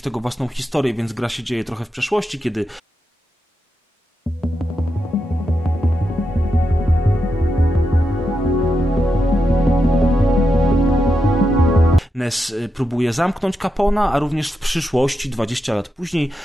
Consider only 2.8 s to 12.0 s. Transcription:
4.26 11.99 E1 medium
4.26 4.39 E2 medium
4.26 11.99 E3 medium
4.26 11.99 B3 medium
4.26 11.99 B4 medium
4.42 4.60 E2 medium
4.42 11.99 B3 medium
4.58 4.74 E2 medium
4.58 11.99 C#4 medium
4.78 4.95 E2 medium
4.78 11.62 F#4 medium
4.96 5.12 G#2 medium
5.13 5.30 G#3 medium
5.31 5.43 E2 medium
5.31 11.99 G#4 medium
5.48 5.65 E2 medium
5.66 5.78 E2 medium
5.83 6.00 E2 medium
6.01 6.17 G#2 medium
6.18 6.35 G#3 medium
6.36 6.48 E2 medium
6.53 6.70 E2 medium
6.71 6.83 E2 medium
6.88 7.04 E2 medium
7.05 7.22 G#2 medium
7.23 7.39 G#3 medium
7.40 7.53 E2 medium
7.58 7.74 E2 medium
7.75 7.88 E2 medium
7.93 8.09 E2 medium
8.10 8.27 G#2 medium
8.28 8.44 G#3 medium
8.45 8.57 E2 medium
8.62 8.79 E2 medium
8.80 8.92 E2 medium
8.97 9.14 E2 medium
9.15 9.31 G#2 medium
9.32 9.49 G#3 medium
9.50 9.62 E2 medium
9.67 9.83 E2 medium
9.84 9.97 E2 medium
10.02 10.18 E2 loud
10.19 10.36 G#2 medium
10.37 10.53 G#3 medium
10.54 10.67 E2 medium
10.72 10.88 E2 medium
10.89 11.01 E2 medium
11.06 11.23 E2 medium
11.24 11.40 G#2 medium
11.41 11.58 G#3 medium
11.41 11.99 E4 medium
11.59 11.71 E2 medium
11.76 11.92 E2 medium
11.93 11.99 E2 medium

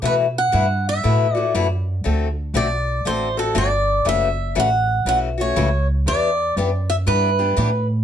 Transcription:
0.02 0.51 B2 medium
0.02 0.25 B2 medium
0.02 0.25 E3 medium
0.02 0.25 A3 medium
0.02 0.25 E4 medium
0.02 0.26 F#4 medium
0.02 0.14 B4 medium
0.38 0.88 F#5 medium
0.52 1.02 G2 medium
0.52 0.65 B2 medium
0.52 0.65 E3 medium
0.52 0.65 A3 medium
0.52 0.65 E4 medium
0.52 0.65 F#4 loud
0.89 1.35 E5 medium
1.03 1.53 A2 medium
1.03 1.26 B2 medium
1.03 1.26 E3 medium
1.03 1.26 A3 medium
1.03 1.26 E4 medium
1.03 1.26 F#4 medium
1.35 1.54 A3 soft
1.35 1.54 E4 medium
1.35 1.53 F#4 medium
1.35 1.52 D5 medium
1.54 2.03 F#2 medium
1.54 1.66 B2 medium
1.54 1.66 E3 medium
1.54 1.66 A3 medium
1.54 1.66 E4 medium
1.54 1.67 F#4 loud
2.04 2.53 D2 medium
2.04 2.26 D3 medium
2.04 2.27 A3 medium
2.04 2.27 C4 medium
2.04 2.27 F#4 medium
2.04 2.27 A4 medium
2.54 3.03 B1 medium
2.54 2.66 D3 medium
2.54 2.66 A3 medium
2.54 2.67 C4 medium
2.54 2.67 F#4 medium
2.54 2.67 A4 medium
2.54 3.07 D5 medium
3.05 3.54 A1 medium
3.05 3.27 D3 medium
3.05 3.27 A3 medium
3.05 3.28 C4 medium
3.05 3.28 F#4 medium
3.05 3.28 A4 medium
3.05 3.36 C5 medium
3.37 3.54 C4 soft
3.37 3.55 F#4 soft
3.37 3.54 A4 medium
3.37 3.57 A4 medium
3.55 4.04 G1 medium
3.55 3.67 D3 medium
3.55 3.67 A3 loud
3.55 3.67 C4 medium
3.55 3.67 F#4 medium
3.55 3.67 A4 loud
3.55 4.08 D5 medium
4.05 4.54 F#1 medium
4.05 4.27 C#3 medium
4.05 4.27 E3 medium
4.05 4.27 A3 medium
4.05 4.28 C#4 medium
4.05 4.28 F#4 medium
4.05 4.54 E5 loud
4.55 5.04 A1 medium
4.55 4.67 C#3 medium
4.55 4.67 E3 medium
4.55 4.67 A3 medium
4.55 4.68 C#4 loud
4.55 4.68 F#4 medium
4.60 5.07 F#5 loud
5.05 5.54 B1 medium
5.05 5.28 C#3 medium
5.05 5.28 E3 medium
5.05 5.28 A3 medium
5.05 5.28 C#4 medium
5.05 5.29 F#4 medium
5.05 5.17 F#5 loud
5.38 5.55 A3 soft
5.38 5.56 C#4 soft
5.38 5.55 F#4 medium
5.38 5.87 C#5 medium
5.56 6.05 C#2 loud
5.56 5.68 C#3 medium
5.56 5.68 E3 medium
5.56 5.68 A3 medium
5.56 5.68 C#4 medium
5.56 5.69 F#4 medium
6.06 6.55 E2 medium
6.06 6.29 E3 medium
6.06 6.29 B3 medium
6.06 6.29 D4 medium
6.06 6.29 G4 medium
6.06 6.54 D5 loud
6.56 7.05 F#2 medium
6.56 6.68 E3 medium
6.56 6.69 B3 medium
6.56 6.69 D4 medium
6.56 6.69 G4 medium
6.90 6.95 E5 loud
7.06 7.55 G2 medium
7.06 7.29 E3 medium
7.06 7.29 B3 medium
7.06 7.29 D4 medium
7.06 7.29 G4 medium
7.06 7.86 B4 medium
7.39 7.56 B3 soft
7.39 7.56 D4 medium
7.39 7.56 G4 medium
7.57 8.03 A2 loud
7.57 7.68 E3 medium
7.57 7.69 B3 medium
7.57 7.69 D4 medium
7.57 7.69 G4 medium

